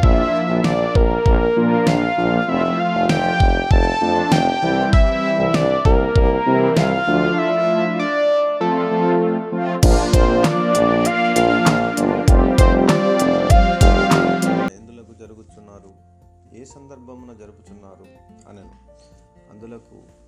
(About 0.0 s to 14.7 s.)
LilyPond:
<<
  \new Staff \with { instrumentName = "Analog synth lead" } { \time 4/4 \key f \major \tempo 4 = 98 e''4 d''8 bes'4. f''4 | e''8 f''8 g''4 a''4 g''4 | e''4 d''8 bes'4. f''4 | e''4 d''4 a'4. r8 |
\key bes \major r8 c''8 d''4 f''8 f''4 r8 | r8 c''8 d''4 f''8 f''4 r8 | }
  \new Staff \with { instrumentName = "Analog polysynth" } { \time 4/4 \key f \major <f bes d' f'>4. r4 <f bes d' f'>8. r16 <f bes d' f'>8 | <f a c' f'>4. r4 <f a c' d'>8. r16 <e g c' e'>8~ | <e g c' e'>4 r4. <e g c' e'>8. r16 <f a d' f'>8~ | <f a d' f'>4 r4 <f a c' f'>8 <f a c' f'>8. r16 <f a c' f'>8 |
\key bes \major <f bes d' f'>4. r4 <f bes d' f'>8. r16 <f bes d' f'>8 | <g c' f' g'>4. r4 <g c' f' g'>8. r16 <g c' f' g'>8 | }
  \new Staff \with { instrumentName = "String machine" } { \time 4/4 \key f \major << { r1 | r1 | r1 | r1 |
\key bes \major <bes d'>1 | <g c'>1 | } \\ { r1 | r1 | r1 | r1 |
f1~ | f1 | } >> }
  \new Staff \with { instrumentName = "Tuba" } { \clef bass \time 4/4 \key f \major bes,,8 r16 bes,,16 bes,,8 bes,,8 bes,,8 bes,8 bes,,8 bes,,8 | f,,8 r16 f,,16 f,,8 f,,8 f,,8 f,8 f,,8 c,8 | r8. c,16 c,8 c,8 c,8 c8 c,8 d,8 | r1 |
\key bes \major bes,,8 bes,,8. r16 bes,,8. r16 bes,,8 bes,,8 g,,8 | f,,8 f,,8. r16 f,,8. r16 f,,8 f,,8 a,,8 | }
  \new DrumStaff \with { instrumentName = "Drums" } \drummode { \time 4/4 bd4 sn8 bd8 bd4 sn4 | r4 sn8 bd8 bd4 sn4 | bd4 sn8 bd8 bd4 sn4 | r4 r4 r4 r4 |
<cymc hh bd>8 <hh bd>8 <hc hh sn>8 hh8 hh8 hh8 <hc hh sn>8 hh8 | <hh bd>8 <hh bd>8 <hc hh sn>8 hh8 <hh bd>8 <hh bd>8 <hc hh sn>8 hh8 | }
>>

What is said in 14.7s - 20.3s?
ఎందులకు జరుగుతున్నారు ఏ సందర్భమున జరుపుచున్నారు? అనను. అందులకు